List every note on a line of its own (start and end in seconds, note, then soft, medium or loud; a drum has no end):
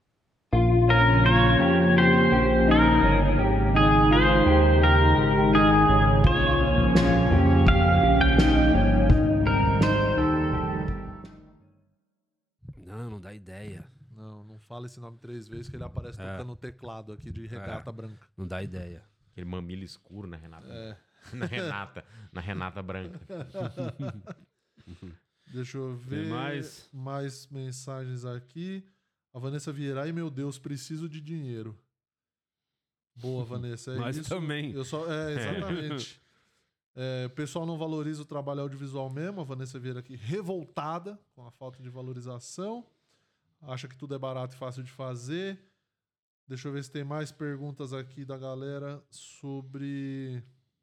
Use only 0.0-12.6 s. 0.53 1.56 A#1 medium
0.53 10.49 C#3 medium
0.53 3.36 F3 medium
0.53 3.36 A#3 medium
0.53 3.36 C#4 medium
0.53 0.88 F4 medium
0.88 1.24 C#4 medium
0.88 1.25 A#4 medium
1.24 1.60 F4 medium
1.24 1.98 C#5 medium
1.60 2.28 F2 loud
1.60 1.95 G4 medium
1.96 2.31 G4 medium
1.96 2.70 C5 medium
2.31 2.99 A#1 medium
2.31 2.67 G4 medium
2.67 3.03 D#4 medium
2.67 3.19 A#4 medium
3.02 3.37 G1 medium
3.02 3.39 C#4 medium
3.38 4.42 G#1 medium
3.38 6.21 D#3 medium
3.38 6.22 G#3 medium
3.38 6.22 D#4 medium
3.38 3.75 G4 medium
3.74 4.10 D#4 medium
3.74 4.12 G#4 medium
4.11 4.46 F4 medium
4.11 4.83 C5 medium
4.46 5.14 D#2 medium
4.46 4.80 G4 medium
4.81 5.16 G4 medium
4.81 5.56 A#4 medium
5.17 5.85 G#1 medium
5.17 5.53 G4 medium
5.53 5.88 D#4 medium
5.53 6.04 G#4 medium
5.88 6.23 G#1 medium
5.88 6.24 C#4 medium
6.23 7.28 A#1 medium
6.23 9.07 F3 medium
6.23 9.06 A#3 medium
6.23 9.07 C#4 medium
6.23 6.60 F4 medium
6.23 7.68 C#5 medium
6.23 kick medium
6.23 floor tom medium
6.61 6.96 C#4 medium
6.77 floor tom medium
6.95 7.32 F4 medium
6.95 snare medium
7.30 7.99 F2 medium
7.30 7.66 G4 medium
7.30 floor tom medium
7.66 8.02 G4 medium
7.66 8.21 F5 loud
7.66 kick medium
7.66 floor tom medium
8.03 8.71 A#1 medium
8.03 8.39 G4 medium
8.20 8.39 G5 medium
8.20 floor tom medium
8.38 8.74 D#4 medium
8.38 8.89 G5 medium
8.38 snare medium
8.74 9.08 G1 medium
8.74 9.09 C#4 medium
9.09 10.13 G#1 medium
9.09 10.51 D#3 medium
9.09 10.51 G3 medium
9.09 10.51 D#4 medium
9.09 9.46 D#4 medium
9.09 kick medium
9.09 floor tom loud
9.46 9.81 C4 medium
9.46 9.82 A#4 medium
9.63 floor tom medium
9.81 10.17 D#4 medium
9.81 10.19 C5 loud
9.81 snare loud
10.17 10.51 D#2 loud
10.17 10.52 G4 medium
10.17 11.21 A4 medium
10.17 floor tom medium
10.52 10.89 F1 loud
10.52 11.94 D#3 medium
10.52 11.94 F3 medium
10.52 11.94 G3 medium
10.52 11.94 A3 medium
10.52 11.94 D#4 medium
10.52 10.88 G4 medium
10.52 floor tom medium
10.88 11.56 G1 medium
10.88 11.25 G4 medium
10.88 kick medium
11.06 floor tom medium
11.24 11.60 D#4 medium
11.24 snare loud
11.60 11.94 G1 medium
11.60 11.96 C#4 medium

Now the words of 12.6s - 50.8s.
Não, não dá ideia. Não, não fala esse nome três vezes que ele aparece É. tocando o teclado aqui de regata branca. Não dá ideia. Aquele mamilo escuro na Renata. É. Na Renata. na Renata branca. Deixa eu ver mais? mais mensagens aqui. A Vanessa Vieira, ai meu Deus, preciso de dinheiro. Boa, Vanessa, é Nós isso. também. Eu só, é, exatamente. É, o pessoal não valoriza o trabalho audiovisual mesmo. A Vanessa Vieira aqui revoltada com a falta de valorização. Acha que tudo é barato e fácil de fazer. Deixa eu ver se tem mais perguntas aqui da galera sobre